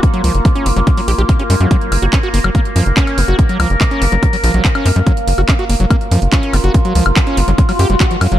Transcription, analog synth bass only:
\new Staff \with { instrumentName = "Analog synth bass" } { \clef bass \time 4/4 \key fis \major \tempo 4 = 143 r8 cis,16 fis,,16 r8 fis,,16 fis,,16 r8 ais,,16 ais,,16 r8 fis,16 fis,16 | r8 fis,,16 fis,,16 r8 fis,,16 fis,,16 r8 fis,16 fis,,16 r8 fis,,16 fis,,16 | r8 cis,16 fis,,16 r8 fis,,16 fis,,16 r8 ais,,16 ais,,16 r8 fis,16 fis,16 | r8 fis,,16 fis,,16 r8 fis,,16 fis,,16 r8 fis,16 fis,,16 r8 fis,,16 fis,,16 |
r8 cis,16 fis,,16 r8 fis,,16 fis,,16 r8 fis,16 fis,,16 r8 fis,16 fis,,16 | }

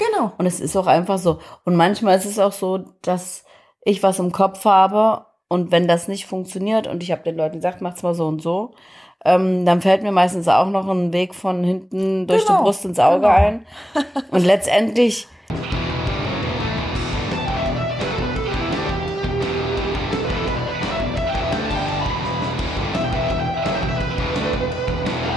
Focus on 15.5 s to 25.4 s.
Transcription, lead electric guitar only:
\new Staff \with { instrumentName = "Lead electric guitar" } { \time 4/4 \key e \minor \tempo 4 = 170 r1 | r4 \tuplet 3/2 { a''8 g''8 e''8 d''8 e''8 d''8 b'8 a'8 b'8 } | \tuplet 3/2 { a'8 g'8 e'8 g'8 g'4~ } g'2~ | g'8 r8 \tuplet 3/2 { a'8 b'8 a'8 b'8 d''8 b'8 d''8 e''8 d''8 } |
\tuplet 3/2 { e''8 g''8 e''8 g''8 a''8 g''8 a''8 b''8 b''8~ } b''8 r8 | r4 \tuplet 3/2 { e''8 g''8 e''8 e''8 g''8 e''8 e''8 g''8 e''8 } | b'2. r8 <b' g''>8 | }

